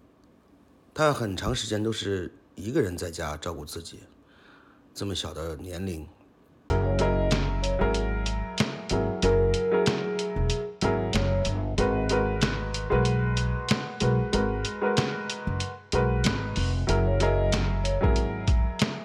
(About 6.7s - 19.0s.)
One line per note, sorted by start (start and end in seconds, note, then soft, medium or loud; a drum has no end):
6.70 7.77 F#1 loud
6.70 6.96 F#3 medium
6.70 6.97 E4 medium
6.70 6.97 G#4 medium
6.70 6.97 A#4 loud
6.85 6.98 C#5 medium
6.99 7.74 F#3 medium
6.99 7.74 E4 medium
6.99 7.74 G#4 medium
6.99 7.75 A#4 loud
6.99 7.28 D#5 medium
6.99 closed hi-hat medium
7.31 snare loud
7.31 snare medium
7.31 closed hi-hat medium
7.62 7.79 C#5 medium
7.62 closed hi-hat medium
7.79 8.41 G#1 medium
7.79 8.82 F#3 loud
7.79 8.82 E4 medium
7.79 8.83 G#4 medium
7.79 8.83 A#4 loud
7.94 closed hi-hat medium
8.26 closed hi-hat medium
8.58 snare loud
8.58 snare medium
8.58 closed hi-hat medium
8.89 9.07 G#1 medium
8.89 9.20 F#3 medium
8.89 9.21 E4 medium
8.89 9.21 G#4 medium
8.89 9.22 A#4 medium
8.89 closed hi-hat medium
9.22 9.52 F#1 loud
9.22 9.68 F#3 medium
9.22 9.69 E4 medium
9.22 9.69 G#4 medium
9.22 9.70 A#4 loud
9.22 9.69 A#4 medium
9.22 closed hi-hat medium
9.54 closed hi-hat medium
9.71 10.59 F#3 loud
9.71 10.60 E4 medium
9.71 10.64 G#4 medium
9.71 10.60 G#4 medium
9.71 10.60 A#4 loud
9.86 snare loud
9.86 snare medium
9.86 closed hi-hat medium
10.19 closed hi-hat medium
10.36 10.49 E1 medium
10.50 closed hi-hat medium
10.81 11.12 G#1 medium
10.81 11.57 F#3 medium
10.81 11.57 E4 medium
10.81 11.57 G#4 medium
10.81 11.58 A#4 loud
10.81 closed hi-hat medium
11.13 11.44 F#1 loud
11.13 11.43 C#5 medium
11.13 snare loud
11.13 snare medium
11.13 closed hi-hat medium
11.45 11.76 G1 loud
11.45 closed hi-hat medium
11.78 12.88 G#1 loud
11.78 12.08 G#3 medium
11.78 12.08 F#4 medium
11.78 12.08 A#4 medium
11.78 12.09 B4 loud
11.78 closed hi-hat medium
12.09 12.85 G#3 medium
12.09 12.85 F#4 medium
12.09 12.85 A#4 medium
12.09 12.86 B4 loud
12.09 closed hi-hat medium
12.42 snare loud
12.42 snare medium
12.42 closed hi-hat medium
12.74 closed hi-hat medium
12.90 13.52 B1 medium
12.90 13.93 G#3 loud
12.90 13.93 F#4 medium
12.90 13.94 A#4 medium
12.90 13.94 B4 loud
13.05 closed hi-hat medium
13.37 closed hi-hat medium
13.69 snare loud
13.69 snare medium
13.69 closed hi-hat medium
14.00 14.18 B1 loud
14.00 14.31 G#3 medium
14.00 14.31 F#4 medium
14.00 14.32 A#4 medium
14.00 14.32 B4 medium
14.00 closed hi-hat medium
14.33 14.63 G#1 loud
14.33 14.78 G#3 medium
14.33 14.79 F#4 medium
14.33 14.79 A#4 medium
14.33 14.80 B4 medium
14.33 closed hi-hat medium
14.65 closed hi-hat medium
14.81 15.70 G#3 medium
14.81 15.70 F#4 medium
14.81 15.70 A#4 medium
14.81 15.71 B4 loud
14.97 snare loud
14.97 closed hi-hat medium
15.30 closed hi-hat medium
15.47 15.60 F#1 medium
15.60 closed hi-hat medium
15.92 16.23 B1 medium
15.92 16.67 G#3 medium
15.92 16.68 F#4 medium
15.92 16.68 A#4 medium
15.92 16.69 B4 loud
15.92 closed hi-hat medium
16.24 16.54 G#1 medium
16.24 snare loud
16.24 snare medium
16.24 closed hi-hat medium
16.56 16.86 F1 medium
16.56 open hi-hat medium
16.87 17.98 F#1 loud
16.87 17.18 F#3 medium
16.87 17.18 E4 medium
16.87 17.18 G#4 medium
16.87 17.19 A#4 loud
16.87 closed hi-hat medium
17.06 17.19 C#5 medium
17.20 17.95 F#3 loud
17.20 17.95 E4 medium
17.20 17.96 G#4 medium
17.20 17.96 A#4 loud
17.20 closed hi-hat medium
17.52 snare loud
17.52 snare medium
17.52 closed hi-hat medium
17.84 18.00 C#5 medium
17.84 closed hi-hat medium
18.01 18.63 G#1 medium
18.01 19.04 F#3 medium
18.01 19.04 E4 medium
18.01 19.04 G#4 medium
18.01 19.05 A#4 loud
18.01 kick medium
18.16 closed hi-hat medium
18.48 kick medium
18.48 closed hi-hat medium
18.79 snare loud
18.79 snare medium
18.79 closed hi-hat medium